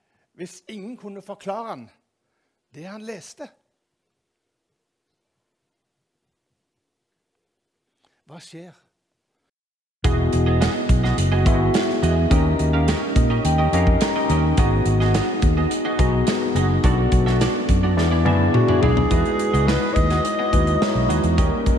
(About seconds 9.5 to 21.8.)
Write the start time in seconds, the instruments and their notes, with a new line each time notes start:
10.04 fingered electric bass E1, tine electric piano B3 E4 F#4 G#4 D#5, clean electric guitar B3 F#4 G#4 D#5, kick, closed hi-hat
10.18 muted clean electric guitar stroke
10.32 fingered electric bass E1, muted clean electric guitar stroke, closed hi-hat
10.46 clean electric guitar B3 F#4 G#4 D#5
10.60 clean electric guitar B3 F#4 G#4 D#5, snare, closed hi-hat
10.75 muted clean electric guitar stroke
10.89 fingered electric bass B1, muted clean electric guitar stroke, kick, closed hi-hat
11.04 clean electric guitar B3 F#4 G#4 D#5, snare
11.17 fingered electric bass F#1, muted clean electric guitar stroke, closed hi-hat
11.32 clean electric guitar B3 F#4 G#4 D#5
11.46 fingered electric bass G#1, clean electric guitar B3 F#4 G#4 D#5, tine electric piano B3 E4 F#4 G#4 E5, kick, closed hi-hat
11.60 muted clean electric guitar stroke
11.74 snare, closed hi-hat
11.89 muted clean electric guitar stroke, snare
12.02 fingered electric bass E2, clean electric guitar B3 F#4 G#4 D#5, closed hi-hat
12.17 muted clean electric guitar stroke
12.30 fingered electric bass D#2, tine electric piano C#4 D#4 G4 A#4 D#5, clean electric guitar C#4 G4 A#4 D#5, kick, closed hi-hat
12.45 muted clean electric guitar stroke
12.59 fingered electric bass D#2, muted clean electric guitar stroke, closed hi-hat
12.73 clean electric guitar C#4 G4 A#4 F5
12.88 clean electric guitar C#4 G4 A#4 D#5, snare, closed hi-hat
13.02 muted clean electric guitar stroke
13.16 fingered electric bass A#2, tine electric piano D#5, muted clean electric guitar stroke, kick, closed hi-hat
13.30 clean electric guitar C#4 G4 A#4 D#5
13.44 fingered electric bass D#2, tine electric piano G5, muted clean electric guitar stroke, closed hi-hat
13.58 clean electric guitar C#4 G4 A#4 D#5
13.72 fingered electric bass F2, clean electric guitar C#4 G4 A#4 F5, tine electric piano C#4 D#4 G4 A#4 D#5, closed hi-hat
13.87 muted clean electric guitar stroke, kick
14.01 tine electric piano A#5, muted clean electric guitar stroke, snare, closed hi-hat
14.16 clean electric guitar C#4 G4 A#4 D#5
14.29 fingered electric bass D#2, clean electric guitar C#4 G4 A#4 D#5, closed hi-hat
14.44 muted clean electric guitar stroke
14.57 fingered electric bass G#1, clean electric guitar B3 F#4 G#4 D#5, tine electric piano B3 D#4 F#4 G#4 D#5, kick, closed hi-hat
14.72 muted clean electric guitar stroke
14.85 fingered electric bass G#1, muted clean electric guitar stroke, closed hi-hat
15.00 clean electric guitar B3 F#4 G#4 D#5, snare
15.14 clean electric guitar B3 F#4 G#4 D#5, snare, closed hi-hat
15.29 muted clean electric guitar stroke
15.42 fingered electric bass D#2, muted clean electric guitar stroke, kick, closed hi-hat
15.57 clean electric guitar B3 F#4 G#4 D#5
15.71 muted clean electric guitar stroke, closed hi-hat
15.85 clean electric guitar B3 F#4 G#4 D#5
15.99 fingered electric bass B1, tine electric piano B3 D#4 F#4 G#4 D#5, clean electric guitar B3 F#4 G#4 D#5, kick, closed hi-hat
16.14 muted clean electric guitar stroke
16.27 snare, closed hi-hat
16.42 muted clean electric guitar stroke
16.55 fingered electric bass F#1, clean electric guitar B3 F#4 G#4 D#5, closed hi-hat
16.70 muted clean electric guitar stroke
16.84 fingered electric bass B1, tine electric piano B3 D4 F#4 A4 D5, clean electric guitar B3 F#4 A4 D5, kick, closed hi-hat
16.99 muted clean electric guitar stroke
17.12 fingered electric bass B1, muted clean electric guitar stroke, kick, closed hi-hat
17.26 clean electric guitar B3 F#4 A4 E5, snare
17.41 clean electric guitar B3 F#4 A4 D5, snare, closed hi-hat
17.55 muted clean electric guitar stroke
17.68 fingered electric bass F#2, muted clean electric guitar stroke, kick, closed hi-hat
17.83 clean electric guitar B3 F#4 A4 D5
17.96 fingered electric bass E2, tine electric piano B3 D4 E4 G#4 D5, muted clean electric guitar stroke, snare
18.11 clean electric guitar B3 E4 G#4 D5
18.25 fingered electric bass F#2, tine electric piano B3 D4 E4 G#4 D5, clean electric guitar B3 E4 G#4 E5, high tom
18.40 muted clean electric guitar stroke
18.54 alto saxophone F#4, muted clean electric guitar stroke, mid tom
18.68 clean electric guitar B3 E4 G#4 D5, mid tom
18.82 fingered electric bass B1, clean electric guitar B3 E4 G#4 D5, alto saxophone G#4, floor tom
18.97 muted clean electric guitar stroke, floor tom
19.10 fingered electric bass E2, tine electric piano F#3 D#4 E4 F#4 B4, clean electric guitar B3 F#4 G#4 D#5, kick, closed hi-hat
19.17 tine electric piano G#3
19.25 muted clean electric guitar stroke, closed hi-hat
19.39 muted clean electric guitar stroke, closed hi-hat
19.53 fingered electric bass C#2, clean electric guitar B3 F#4 G#4 D#5, closed hi-hat
19.67 clean electric guitar B3 F#4 G#4 D#5, alto saxophone B4, snare
19.82 muted clean electric guitar stroke
19.94 fingered electric bass D#2, alto saxophone D#5, muted clean electric guitar stroke, kick, closed hi-hat
20.10 clean electric guitar B3 F#4 G#4 D#5, snare, closed hi-hat
20.25 muted clean electric guitar stroke, closed hi-hat
20.39 clean electric guitar B3 F#4 G#4 D#5
20.52 fingered electric bass D#2, tine electric piano G#3 D#4 E4 F#4 B4, clean electric guitar B3 F#4 G#4 D#5, kick, closed hi-hat
20.67 muted clean electric guitar stroke, closed hi-hat
20.81 tine electric piano G#3 D#4 E4 F#4 C#5, snare
20.95 fingered electric bass B1, muted clean electric guitar stroke
21.09 fingered electric bass D#2, clean electric guitar B3 F#4 G#4 D#5, closed hi-hat
21.23 fingered electric bass E2, muted clean electric guitar stroke, closed hi-hat
21.38 fingered electric bass D#2, tine electric piano G3 A#3 C#4 D#4 A#4, clean electric guitar C#4 G4 A#4 D#5, kick, closed hi-hat
21.52 muted clean electric guitar stroke
21.66 muted clean electric guitar stroke, kick, closed hi-hat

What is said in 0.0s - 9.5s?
hvis ingen kunne forklare han det han leste? Hva skjer